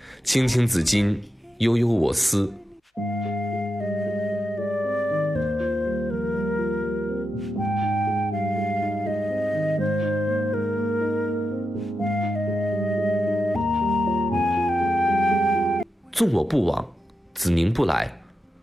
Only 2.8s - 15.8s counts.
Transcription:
2.96 grand piano G#2, flute F5
3.25 grand piano G#4
3.53 grand piano G#3
3.80 grand piano G3, flute D#5
4.06 grand piano G#3
4.32 grand piano G#4
4.58 grand piano G#3, flute D5
4.84 grand piano C4
5.10 grand piano D#3
5.35 grand piano D#2, flute C5
5.60 grand piano F4
5.86 grand piano G3
6.10 grand piano F3, flute A#4
6.34 grand piano G3
6.59 grand piano F4
6.83 grand piano G3
7.08 grand piano C4
7.33 grand piano A#2
7.56 grand piano G#2, flute G5
7.82 grand piano D#4
8.07 grand piano G#3
8.32 grand piano G3, flute F5
8.57 grand piano G#3
8.82 grand piano D#4
9.06 grand piano G#3, flute D#5
9.30 grand piano C4
9.53 grand piano D#3
9.78 grand piano G#2, flute C5
10.02 grand piano D#4
10.27 grand piano A#3
10.52 grand piano G#3, flute A#4
10.77 grand piano A#3
11.01 grand piano D#4
11.26 grand piano A#3
11.51 grand piano C4
11.75 grand piano G#3
12.00 grand piano G#2, flute F5
12.23 grand piano D#4
12.35 flute D#5
12.47 grand piano G#3
12.72 grand piano G3
12.98 grand piano G#3
13.27 grand piano D#4
13.54 grand piano D#2, flute A#5
13.81 grand piano G3
14.07 grand piano F4 C#5
14.32 grand piano F2, flute G#5
14.57 grand piano F4
14.69 flute G5
14.81 grand piano G#3
15.06 grand piano G3
15.31 grand piano G#3
15.55 grand piano F4

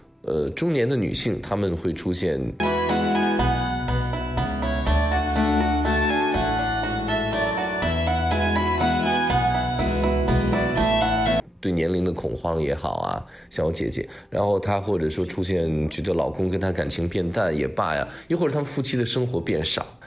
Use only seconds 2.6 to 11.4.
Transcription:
Already playing: steel-string acoustic guitar E2, upright bass E2, five-string banjo B3 E4
2.64 five-string banjo E3, steel-string acoustic guitar B3 F#4, fiddle B5
2.89 steel-string acoustic guitar E3 G#3 B3 F#4, five-string banjo E4, fiddle F#5
3.15 five-string banjo B3, fiddle G#5
3.39 upright bass B1, steel-string acoustic guitar B2, five-string banjo B3, fiddle F#5
3.88 upright bass B1, steel-string acoustic guitar B2, five-string banjo B3
4.13 five-string banjo E4
4.37 upright bass C#2, steel-string acoustic guitar C#3, five-string banjo B3
4.62 five-string banjo E4, fiddle C#5
4.87 upright bass D2, steel-string acoustic guitar D3, five-string banjo A3, fiddle D5
5.11 five-string banjo F#4, fiddle F#5
5.35 steel-string acoustic guitar D3 A3 D4 F#4, five-string banjo A3, fiddle F#5
5.60 steel-string acoustic guitar D4 F#4, five-string banjo F#4
5.85 steel-string acoustic guitar D3 A3 D4 F#4, five-string banjo A3, fiddle A5
6.10 five-string banjo D4, fiddle G#5
6.34 upright bass A1, steel-string acoustic guitar A2, five-string banjo A3, fiddle F#5
6.59 five-string banjo D4
6.83 steel-string acoustic guitar G#2, five-string banjo F#4
7.08 five-string banjo A4, fiddle E5
7.33 steel-string acoustic guitar F#2, five-string banjo A3, fiddle D5
7.58 five-string banjo F#4, fiddle D5
7.82 upright bass E2, steel-string acoustic guitar E2, five-string banjo E4, fiddle E5
8.07 five-string banjo E4, fiddle F#5
8.31 steel-string acoustic guitar E3 G#3 B3 F#4, five-string banjo E4, fiddle G#5
8.55 steel-string acoustic guitar B3 F#4, five-string banjo E4, fiddle B5
8.80 steel-string acoustic guitar E3 G#3 B3 F#4, five-string banjo E4, fiddle F#5
9.05 five-string banjo B3, steel-string acoustic guitar B3 F#4, fiddle G#5
9.29 upright bass B1, steel-string acoustic guitar B2, five-string banjo B3, fiddle F#5
9.55 five-string banjo E4
9.79 upright bass C#2, steel-string acoustic guitar E3 G#3 B3 F#4, five-string banjo E4
10.03 steel-string acoustic guitar B3 F#4, five-string banjo E4
10.28 upright bass B1, steel-string acoustic guitar E3 G#3 B3 F#4, five-string banjo B3
10.53 steel-string acoustic guitar B3 F#4, five-string banjo E4, fiddle D5
10.77 upright bass A1, steel-string acoustic guitar A2, five-string banjo A3, fiddle E5
11.01 five-string banjo E4, fiddle F#5
11.26 steel-string acoustic guitar E3 B3 C#4 E4, five-string banjo A3, fiddle E5

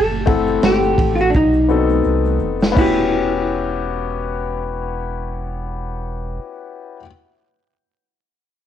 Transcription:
Already playing: sub bass F#1, hollow-body jazz guitar A4
0.11 high conga, shaker
0.26 upright piano A3 C4 E4 A4 F#5, kick, ride, low conga, shaker
0.47 shaker
0.62 sub bass G1, hollow-body jazz guitar G4, snare, hi-hat pedal, ride, high conga, shaker
0.83 shaker
0.98 sub bass A1, kick, ride, low conga, shaker
1.15 hollow-body jazz guitar F4, shaker
1.21 hollow-body jazz guitar F#4
1.30 hollow-body jazz guitar D4, shaker
1.34 sub bass B1, hollow-body jazz guitar D#4, kick
1.53 shaker
1.68 upright piano B3 C4 D4 F#4 A4, shaker
1.76 upright piano D#4
1.90 high conga, shaker
2.04 sub bass C2, shaker
2.25 high conga, shaker
2.40 sub bass F1, low conga, shaker
2.60 snare, shaker
2.72 upright piano B3 C#4, high conga
2.77 sub bass E1, upright piano E4 F#4, hollow-body jazz guitar E4, kick, crash
2.81 upright piano G4

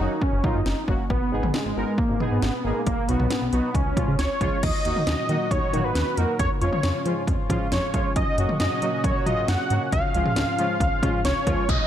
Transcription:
Already playing: analog synth lead D#4
0.00 analog polysynth F#3 A#3 C#4 F#4
0.22 analog synth lead C#4, kick
0.33 analog synth bass F#1
0.44 analog polysynth F#3 A#3 C#4 F4, analog synth lead D#4, kick, mid tom
0.55 analog synth bass F#2
0.66 analog synth bass F#1, snare
0.88 analog synth bass F#1, analog polysynth F#3 A#3 C#4 F#4, kick
1.10 analog synth bass G#1, analog synth lead B3, kick
1.32 analog synth bass G#1, analog polysynth G#3 B3 D#4 G#4
1.43 analog synth bass G#1, mid tom
1.54 analog synth lead G#3, snare
1.65 analog synth bass G#1
1.76 analog synth bass G#1, analog polysynth G#3 B3 D#4 A#4
1.98 analog synth lead A#3, kick
2.09 analog synth bass G#1
2.20 analog polysynth G#3 B3 D#4 G#4, analog synth lead B3, mid tom
2.31 analog synth bass G#2
2.42 analog synth bass G#1, snare
2.64 analog synth bass G#1, analog polysynth G#3 B3 D#4 G#4, analog synth lead A#3
2.87 analog synth bass B1, analog synth lead A#3, kick, closed hi-hat
3.09 analog synth bass B1, analog polysynth F#3 B3 D#4 F#4, analog synth lead B3, closed hi-hat
3.20 analog synth bass B1, mid tom
3.30 snare, closed hi-hat
3.42 analog synth bass B1
3.53 analog synth bass B1, analog polysynth F#3 B3 D#4 F#4, analog synth lead B3, closed hi-hat
3.75 analog synth bass C#2, analog synth lead C#4, kick, closed hi-hat
3.86 analog synth bass C#2
3.97 analog polysynth F3 G#3 C#4 F4, kick, closed hi-hat, mid tom
4.08 analog synth bass C#3
4.19 analog synth bass C#2, analog synth lead C#5, snare, closed hi-hat
4.41 analog synth bass C#2, analog polysynth F3 G#3 C#4 F4, kick, closed hi-hat
4.63 analog synth bass D#2, analog synth pad A#2 D#3 F#3 D#4 F#4, analog synth lead D#5, kick, closed hi-hat, crash
4.85 analog synth bass D#2, analog polysynth F#3 A#3 D#4 F#4, closed hi-hat
4.96 mid tom
5.07 analog synth bass D#2, analog synth lead D#5, snare, closed hi-hat
5.29 analog synth bass D#3, analog polysynth F#3 A#3 D#4 F#4, closed hi-hat
5.51 analog synth bass D#2, analog synth lead C#5, kick, closed hi-hat
5.73 analog synth bass D#3, analog polysynth F#3 A#3 D#4 F#4, closed hi-hat, mid tom
5.84 analog synth lead B4
5.95 analog synth bass D#2, snare, closed hi-hat
6.17 analog synth bass F2, analog polysynth F#3 A#3 D#4 F#4, analog synth lead A#4, closed hi-hat
6.39 analog synth bass F2, analog synth pad G#2 C#3 F3 C#4 F4, analog synth lead C#5, kick, closed hi-hat
6.61 analog synth bass F2, analog polysynth F3 G#3 C#4 F4, analog synth lead C#5, closed hi-hat
6.73 mid tom
6.83 analog synth bass F2, snare, closed hi-hat
7.06 analog polysynth F3 G#3 C#4 F4, analog synth bass F3, closed hi-hat
7.27 analog synth bass F2, kick, closed hi-hat
7.50 analog synth bass F3, analog polysynth F3 G#3 C#4 F4, kick, closed hi-hat, mid tom
7.72 analog synth bass F2, analog synth lead C#5, snare, closed hi-hat
7.94 analog synth bass F#2, analog polysynth F3 G#3 C#4 F4, kick, closed hi-hat
8.16 analog synth bass F#2, analog synth pad A#2 F#3 F#4, analog synth lead D#5, kick, closed hi-hat
8.38 analog synth bass F#2, analog polysynth F#3 A#3 C#4 F#4, closed hi-hat
8.49 mid tom
8.60 analog synth bass F#2, analog synth lead D#5, snare, closed hi-hat
8.82 analog polysynth F#3 A#3 C#4 F#4, analog synth bass F#3, closed hi-hat
9.04 analog synth bass F#2, analog synth lead C#5, kick, closed hi-hat
9.26 analog polysynth F#3 A#3 C#4 F4, analog synth bass F#3, analog synth lead D#5, closed hi-hat, mid tom
9.48 analog synth bass F#2, analog synth lead F#5, snare, closed hi-hat
9.70 analog synth bass G#2, analog polysynth F#3 A#3 C#4 F#4, closed hi-hat
9.92 analog synth bass C#2, analog synth pad G#2 F3 F4, analog synth lead F5, kick, closed hi-hat
10.14 analog synth bass C#2, analog polysynth F3 G#3 C#4 F4, closed hi-hat
10.26 mid tom
10.36 analog synth bass C#2, snare, closed hi-hat
10.59 analog synth bass C#3, analog polysynth F3 G#3 C#4 F4, closed hi-hat
10.80 analog synth bass C#2, kick, closed hi-hat
11.03 analog synth bass C#3, analog polysynth F3 G#3 C#4 F4, kick, closed hi-hat, mid tom
11.25 analog synth bass C#2, analog synth lead C#5, snare, closed hi-hat
11.47 analog synth bass D#2, analog polysynth F3 G#3 C#4 F4, kick, closed hi-hat, cowbell
11.69 analog synth bass B1, analog synth pad B2 D#3 F#3 D#4 F#4, analog synth lead D#5, kick, closed hi-hat, downlifter

